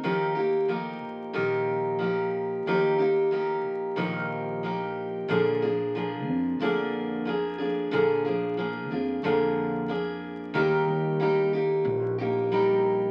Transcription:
<<
  \new Staff \with { instrumentName = "Steel-string acoustic guitar" } { \time 4/4 \key ees \major \tempo 4 = 91 <ees f bes ees' g'>8 <bes ees' g'>8 <f bes ees' g'>4 <ees f bes ees' g'>4 <f bes ees' g'>4 | <ees f bes ees' g'>8 <bes ees' g'>8 <f bes ees' g'>4 <ees f bes ees' g'>4 <f bes ees' g'>4 | <bes, d f bes d' aes'>8 <f bes d' aes'>8 <f bes d' aes'>4 <bes, d f bes d' aes'>4 <f bes d' aes'>8 <f bes d' aes'>8 | <bes, d f bes d' aes'>8 <f bes d' aes'>8 <f bes d' aes'>8 <f bes d' aes'>8 <bes, d f bes d' aes'>4 <f bes d' aes'>4 |
<ees g bes ees' g'>4 <g bes ees' g'>8 <bes ees' g'>4 <bes ees' g'>8 <g bes ees' g'>4 | }
  \new Staff \with { instrumentName = "Upright bass" } { \clef bass \time 4/4 \key ees \major ees,4. bes,,8 bes,,2 | ees,4. bes,,8 bes,,2 | bes,,4. f,8 f,2 | bes,,4. f,8 f,2 |
ees,8 ees,4. bes,,2 | }
>>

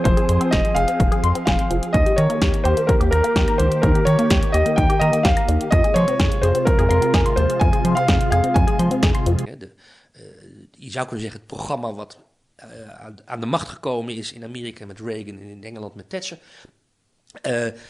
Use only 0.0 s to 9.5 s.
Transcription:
<<
  \new Staff \with { instrumentName = "Grand piano" } { \time 4/4 \key f \minor \tempo 4 = 127 c''4 ees''8 f''4. f''4 | ees''8 des''4 c''8 bes'8 bes'4 c''8 | bes'8 des''4 ees''8 g''8 ees''8 f''4 | ees''8 des''4 c''8 bes'8 bes'4 c''8 |
aes''8. f''8. f''8 aes''4. r8 | }
  \new Staff \with { instrumentName = "Synth arpeggio sound" } { \time 4/4 \key f \minor f16 aes'16 c'''16 c'16 aes'16 r16 aes'16 c'16 f16 aes'16 c'''16 c'16 aes'16 c'''16 f16 r16 | ees16 g'16 bes''16 bes16 g'16 r16 g'16 bes16 ees16 g'16 bes''16 bes16 g'16 bes''16 ees16 r16 | ees16 g'16 bes''16 bes16 g'16 r16 g'16 bes16 ees16 g'16 bes''16 bes16 g'16 bes''16 ees16 r16 | f16 aes'16 c'''16 c'16 aes'16 r16 aes'16 c'16 f16 aes'16 c'''16 c'16 aes'16 c'''16 f16 r16 |
f16 aes'16 c'''16 c'16 aes'16 r16 aes'16 c'16 f16 aes'16 c'''16 c'16 aes'16 c'''16 f16 r16 | }
  \new Staff \with { instrumentName = "String machine" } { \time 4/4 \key f \minor <f c' aes'>1 | <ees bes g'>1~ | <ees bes g'>1 | <c aes f'>1~ |
<c aes f'>1 | }
  \new Staff \with { instrumentName = "Analog synth bass" } { \clef bass \time 4/4 \key f \minor f,,16 r16 f,16 r16 f,,16 r16 f,,16 r16 f,,16 r16 f,16 r16 f,,16 r16 f,,16 r16 | ees,16 r16 ees16 r16 ees,16 r16 ees,16 r8 ees,16 ees,16 r16 ees,16 r16 des,16 r16 | ees,16 r16 ees16 r16 ees,16 r16 ees,16 r16 ees,16 r16 ees16 r16 ees,16 r16 ees,16 r16 | f,16 r16 f16 r16 f,16 r16 f,16 r8 f,16 f,16 r16 f,16 r16 ees,16 r16 |
f,16 r16 f16 r16 f,16 r16 f,16 r16 f,16 r16 f16 r16 f,16 r16 f,16 r16 | }
  \new DrumStaff \with { instrumentName = "Drums" } \drummode { \time 4/4 <hh bd>16 hh16 hh16 hh16 <hh bd sn>16 hh16 hh16 hh16 <hh bd>16 hh16 hh16 hh16 <hh bd sn>16 hh16 hh16 hh16 | <hh bd>16 hh16 hh16 hh16 <hh bd sn>16 hh16 hh16 hh16 <hh bd>16 hh16 hh16 hh16 <hh bd sn>16 hh16 hh16 hh16 | <hh bd>16 hh16 hh16 hh16 <hh bd sn>16 hh16 hh16 hh16 <hh bd>16 hh16 hh16 hh16 <hh bd sn>16 hh16 hh16 hh16 | <hh bd>16 hh16 hh16 hh16 <hh bd sn>16 hh16 hh16 hh16 <hh bd>16 hh16 hh16 hh16 <hh bd sn>16 hh16 hh16 hh16 |
<hh bd>16 hh16 hh16 hh16 <hh bd sn>16 hh16 hh16 hh16 <hh bd>16 hh16 hh16 hh16 <hh bd sn>16 hh16 hh16 hh16 | }
>>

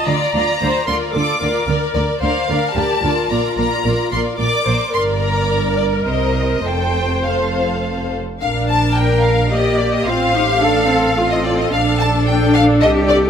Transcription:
<<
  \new Staff \with { instrumentName = "Violin section" } { \time 3/4 \key bes \major \tempo 4 = 109 bes''8 bes''4 c'''8 d'''4 | r8 d''8 f''4 a''4 | bes''8 bes''4 c'''8 d'''4 | c'''8 bes''4 d''8 ees''4 |
g''4 f''4. r8 | f''8 a''8 g''8 f''8 ees''8 d''16 ees''16 | f''2~ f''16 ees''16 d''16 ees''16 | f''8 a''8 g''8 f''8 ees''8 d''8 | }
  \new Staff \with { instrumentName = "Violin section" } { \time 3/4 \key bes \major <f' d''>8 <f' d''>8 <f' d''>8 <f' d''>8 <f' d''>8 <f' d''>8 | <bes' d''>8 <bes' d''>8 <bes' d''>8 <bes' d''>8 <bes' d''>8 <bes' d''>8 | <bes' d''>8 <bes' d''>8 <bes' d''>8 <bes' d''>8 <bes' d''>8 <bes' d''>8 | <bes' d''>2 <bes' c''>4 |
<a' c''>4 <a' c''>4. r8 | f''8 a''8 g''8 f''8 ees''8 d''16 ees''16 | f''2~ f''16 ees''16 d''16 ees''16 | f''8 a''8 g''8 f''8 ees''8 d''8 | }
  \new Staff \with { instrumentName = "Viola section" } { \time 3/4 \key bes \major << { d''4 c''8 bes'8 a'8 bes'8~ | bes'4 c''8 bes'8 g'8 f'8~ | f'2 d''8 c''8 | bes'2. |
c''2~ c''8 r8 | bes'2 d''4 | c''4 a'4 a'4~ | a'2. | } \\ { r2. | r2. | r2. | r2. |
r2. | d'2 bes4 | c'8 ees'8 d'8 c'8 c'4 | d'2. | } >> }
  \new Staff \with { instrumentName = "Cello section" } { \clef bass \time 3/4 \key bes \major d8 d8 d8 d8 d8 d8 | d8 d8 d8 d8 d8 d8 | bes,8 bes,8 bes,8 bes,8 bes,8 bes,8 | g,2 c4 |
f,2~ f,8 r8 | r4 bes'4 g'4 | f'8 g'8 a'4 f'4 | d'2 g'4 | }
  \new Staff \with { instrumentName = "Double bass section" } { \clef bass \time 3/4 \key bes \major d,8 d,8 d,8 d,8 d,8 d,8 | d,8 d,8 d,8 d,8 d,8 d,8 | bes,,8 bes,,8 bes,,8 bes,,8 bes,,8 bes,,8 | g,,2 c,4 |
f,,2~ f,,8 r8 | bes,,2. | a,,2. | bes,,2 c,4 | }
>>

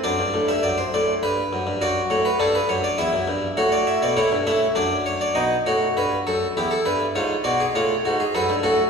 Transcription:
<<
  \new Staff \with { instrumentName = "Harpsichord" } { \time 3/4 \key d \mixolydian \tempo 4 = 101 << { d''8. e''16 d''16 c''16 d''8 b'4 | d''8 cis''16 b'16 a'16 b'16 cis''16 d''16 e''4 | cis''16 d''16 e''16 d''16 cis''8 e''8 d''8 cis''16 d''16 | dis''8 cis''8 b'8 a'8 g'16 a'16 b'8 |
cis''8 d''8 cis''4 b'8 a'8 | } \\ { d'2. | fis'4 d'4 e'4 | fis'4 e'8 cis'8 d'4 | dis'8 fis'4. e'4 |
eis'8 fis'16 gis'16 eis'8 fis'16 gis'16 a'8 fis'8 | } >> }
  \new Staff \with { instrumentName = "Harpsichord" } { \clef bass \time 3/4 \key d \mixolydian fis,16 g,16 a,16 g,16 fis,8 a,8 g,8 fis,16 g,16 | fis,8 a,8 g,8 fis,8 e,16 fis,16 g,8 | a,8. b,16 a,16 g,16 a,8 fis,4 | b,8 a,8 g,8 fis,8 e,8 g,8 |
gis,8 b,8 a,8 gis,8 fis,16 g,16 a,8 | }
>>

